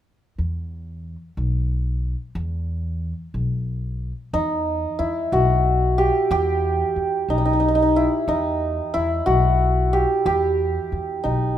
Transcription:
0.38 E2
1.37 B1
2.35 E2
3.34 B1
4.33 E2 D#4
4.99 E2 E4
5.32 B1 F#4
5.98 G4
6.31 E2 G4
6.96 E2
7.28 B1 D#4
7.38 D#4
7.45 D#4
7.53 D#4
7.60 D#4
7.68 D#4
7.75 D#4
7.82 D#4
7.96 E4
8.28 E2 D#4
8.94 E2 E4
9.26 B1 F#4
9.93 G4
10.26 E2 G4
10.92 E2
11.24 B1 D#4

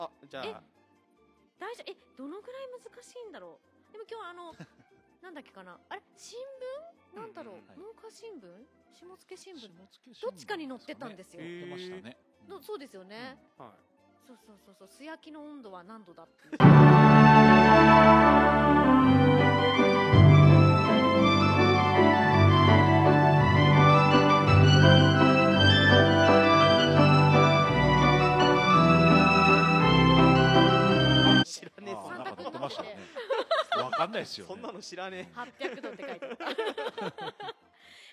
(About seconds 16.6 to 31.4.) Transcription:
Already playing: D3 A3 D4
16.60 D2 D3 A3 D4 F#4
16.64 D2 A4 F#5 A5
17.02 F#3 A3 D4
17.44 F#3 D4
17.64 E4
18.22 F#3 D4
18.65 F#3 D4
18.84 C4
19.02 G1 G2 B4 G5
19.11 B3
19.19 D4
19.29 G4
19.38 G3 B3 D4 G4 B4 D5 B5
19.48 D5
19.58 G5 C6
19.67 D5
19.76 G3 B3 D4 G4 B4 D5 D6
19.87 G4
19.95 D4 B5
20.05 D3
20.12 G1 G2 E4 C6
20.22 C4
20.30 E4 D6
20.40 A4
20.47 A3 C4 E4 A4 C5 E6
20.59 E5
20.69 A5
20.78 E5
20.87 A3 C4 E4 A4 C5 C6
20.96 A4
21.05 E4
21.14 G3
21.22 G1 G2 D4 D6
21.31 D4
21.39 F#4 E6
21.48 A4
21.58 F#3 A3 D4 F#4 A4 D5 D6
21.68 F#5
21.78 A5 C6
21.86 F#5
21.95 F#3 A3 D4 E4 F#4 A4 D5 B5
22.05 A4
22.13 F#4 A5
22.22 D3
22.30 G1 G2 D6
22.39 D4
22.48 F#4 C6
22.57 A4
22.66 F#3 A3 D4 F#4 A4 D5 B5
22.76 F#5
22.86 A5
22.96 F#5
23.04 F#3 A3 D4 F#4 A4 D5 A5
23.13 A4
23.22 F#4
23.31 D3
23.39 G1 G2 D4 B5
23.48 D4
23.56 G4 C6
23.65 B4
23.75 G3 B3 D4 G4 D5 D6
23.84 G5
23.93 B5 E6
24.03 G5
24.11 G3 B3 D4 G4 D5 F#6
24.20 B4
24.30 G4 D6
24.38 D3
24.46 G1 G2 G4 E6
24.55 C4
24.64 G4 F#6
24.73 C5
24.82 G3 C4 E4 G4 C5 G6
24.91 G5
25.00 C6 F#6
25.10 G5
25.19 G3 C4 E4 G4 C5 E6
25.29 G4
25.38 C4
25.47 G3
25.54 G1 G2 D4 G6
25.63 D4
25.72 G4 A6
25.81 B4
25.90 G3 B3 D4 E4 G4 D5 G6
25.98 G5
26.07 B5 F#6
26.16 G5
26.25 G3 B3 D4 G4 D5 E6
26.35 B4
26.44 G4 D6
26.53 D3
26.61 G1 G2 G6
26.69 D4
26.78 G4 F#6
26.86 B4
26.96 G3 B3 D4 G4 D5 E6
27.06 G5
27.15 B5
27.24 G5
27.32 G3 B3 D4 E4 G4 D5 D6
27.41 B4
27.50 G4
27.58 D3
27.67 B1 B2 D4 B5
27.75 D4
27.84 F#4
27.92 B4
28.01 F#3 B3 D4 F#4 D5 D6
28.11 F#5
28.20 B5 E6
28.29 F#5
28.39 F#3 B3 D4 F#4 D5 F#6
28.47 B4
28.56 F#4 D6
28.65 F#3
28.73 E2 E3 E4 E6
28.82 D4
28.90 G4
28.99 B4
29.08 G3 B3 D4 G4 D5 E5
29.17 G5
29.26 B5
29.36 G5
29.45 G3 B3 D4 G4 D5 E5
29.55 B4
29.64 G4
29.73 B3
29.81 C2 C3 A4 C6
29.90 E4
29.98 G4
30.08 C5
30.17 G3 C4 E4 G4 E5 G5 E6
30.26 G5
30.36 C6 F#6
30.45 G5
30.53 G3 C4 E4 G4 E5 G5 G6
30.63 C5
30.72 G4 E6
30.81 G3
30.89 C2 C3 D#4 G6
30.98 D#4
31.08 G4
31.16 C5
31.25 G3 C4 D#4 G4 D#5 G5
31.35 G5

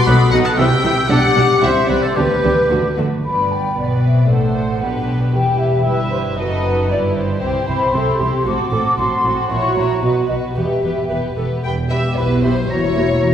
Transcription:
Already playing: F#4
0.06 B1 B2 F#3 B3 D#4 A4 F#5 B5 D#6
0.32 B1 B2 F#3 B3 D#4 A4 D#5 F#5
0.45 F#5 A5
0.56 C2 C3 E3 C4 E4 G4 E5 G5 E6
0.83 C2 C3 E3 C4 E4 G4
1.08 B1 B2 G3 D4 G4 D5 F#5 D6
1.35 B1 B2 G3 D4 G4
1.62 C2 C3 G3 C4 E4 G4 C5 E5 C6
1.88 C2 C3 G3 C4 E4 G4 B4 D5
2.02 A4 C5
2.16 D2 D3 G3 B3 D4 G4 B4 D6
2.43 D2 D3 G3 B3 D4 G4
2.70 D2 D3 A3 D4 F#4
2.97 D2 D3 A3 D4 F#4
3.24 G1 G2 B3 B4 D5 B5
3.52 G5
3.77 B1 B2 B3 B4 D5
4.04 C4 E5
4.30 A1 A2 D4 A4 C5 F#5
4.56 C5
4.82 B1 B2 D4 G4 B4
5.34 E1 E2 E4 G4 B4 G5
5.59 E5
5.85 G1 G2 E4 G4 B4 E5
6.11 C5
6.38 F#1 F#2 D#4 F#4 A4 B4 D#5
6.90 G1 G2 E4 G4 D5
7.16 C5
7.41 C2 C3 C4 E4 G4 G5
7.67 C2 C3 C4 E4 G4 B5
7.93 C2 C3 C4 E4 G4 A4 C6
8.19 C2 C3 C4 E4 G4
8.45 A1 A2 C4 F#4 A4 D6
8.72 A1 A2 C4 F#4 A4
8.97 A1 A2 C4 F#4 A4 C6
9.24 A1 A2 C4 F#4 A4
9.50 A#1 A#2 E4 F#4 C#5 C#6
9.75 A#1 A#2 E4 F#4 C#5 A#5
10.02 B1 B2 B3 F#4 B4 D#5
10.28 B1 B2 B3 F#4 B4 D#5
10.55 E1 E2 B3 G4 B4 E5
10.84 E1 E2 B3 G4 B4
11.10 E1 E2 B3 G4 B4
11.37 E1 E2 B3 G4 A4 B4
11.63 E1 E2 B3 G4 B4 G5 B5
11.90 B3 G4 E5 B5
12.17 B1 B2 E4 G4 B4 B5
12.43 B3 E4 G4 C5 B5
12.69 E1 E2 A#3 E4 F#4 C#5 A#5
12.96 A#3 F#4 A#5
13.23 E1 E2 F#4 A#5

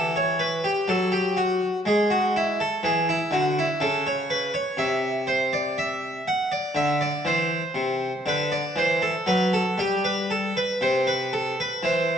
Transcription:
Already playing: E3 A4
0.16 C#5
0.39 B4
0.64 G4
0.88 F#3 A4
1.12 G4
1.37 F#4
1.85 G#3 G#4
2.10 F#4
2.36 E4
2.60 A4
2.83 E3 G#4
3.09 E4
3.31 D3 F#4
3.59 E4
3.80 C#3 A4
4.06 C#5
4.30 B4
4.54 C#5
4.77 C3 E5
5.27 C5
5.53 D5
5.78 E5
6.28 F#5
6.52 D5
6.75 D3 E5
7.01 D5
7.25 E3 C5
7.74 C3
8.26 D3 B4
8.52 D5
8.76 E3 C5
9.02 A4
9.26 F#3 B4
9.53 A4
9.78 G3 G4
10.04 B4
10.30 A4
10.57 B4
10.81 C3 C5
11.07 B4
11.33 A4
11.60 B4
11.83 E3 C5

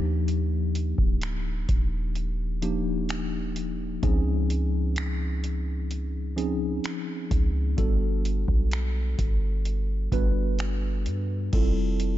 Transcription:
Already playing: D#2 F3 A#3 D4 D#4 G4
0.28 closed hi-hat
0.75 closed hi-hat
0.98 D1, kick
1.21 finger snap, closed hi-hat
1.69 D#1, kick, closed hi-hat
2.15 closed hi-hat
2.62 F3 A#3 D4 D#4 G4, closed hi-hat
3.09 finger snap, closed hi-hat
3.56 closed hi-hat
4.03 C#2 F3 C4 C#4 D#4 G#4, kick, closed hi-hat
4.50 closed hi-hat
4.96 finger snap, closed hi-hat
5.44 closed hi-hat
5.91 closed hi-hat
6.36 F3 C4 C#4 D#4 G#4, closed hi-hat
6.84 finger snap, closed hi-hat
7.31 C#2, kick, closed hi-hat
7.77 G1 G3 B3 D4 F#4 A4, kick, closed hi-hat
8.25 closed hi-hat
8.48 B1, kick
8.72 finger snap, closed hi-hat
9.19 G1, kick, closed hi-hat
9.65 closed hi-hat
10.12 G1 G3 B3 D4 F#4 B4, kick, closed hi-hat
10.59 finger snap, closed hi-hat
11.06 G2, closed hi-hat
11.53 F1 G3 C4 E4 F4 A4, kick, closed hi-hat, crash
12.00 closed hi-hat

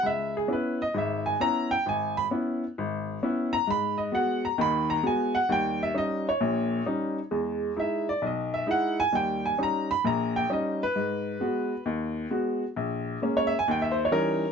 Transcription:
0.03 C#2 E5
0.37 G#4
0.48 B3 C#4 E4
0.53 B4
0.82 D#5
0.94 G#1 G#2 E5
1.26 G#5
1.40 B3 C#4 E4 A#5
1.71 G5
1.86 G#1 G#5
2.17 B5
2.31 B3 C#4 E4
2.78 G#1
3.23 B3 C#4 E4
3.53 A#5
3.67 G#2 B5
3.98 D#5
4.12 G#3 B3 F#4 F#5
4.45 A#5
4.58 D#2 D#3 B5
4.90 A#5
5.03 G#3 B3 F#4 G#5
5.35 F#5
5.49 D#2 G3 G5
5.83 E5
5.94 G3 C#4 D#4 D#5
6.29 C#5
6.41 A#1 A#2
6.86 G3 C#4 D#4
7.31 E2 G#3
7.76 G#3 D#4 E4 E5
8.09 D5
8.22 B1
8.26 D#5
8.54 E5
8.66 G#3 D#4 E4
8.71 F#5
9.00 G#5
9.13 D#2 G3 G5
9.45 G#5
9.58 G3 C#4 D#4
9.63 A#5
9.91 B5
10.04 A#1 A#2 A#5
10.36 G5
10.50 G3 C#4 D#4 D#5
10.83 B4
10.96 G#2
11.40 G#3 B3 F#4
11.86 D#2
12.30 G#3 B3 F#4
12.76 A#1
13.22 G#3 A#3 C#4
13.37 C#5
13.47 E5
13.59 G#5
13.68 D#2 G5
13.82 E5
13.92 C5
14.05 C#5
14.12 E3 G3 C#4 D#4 A#4

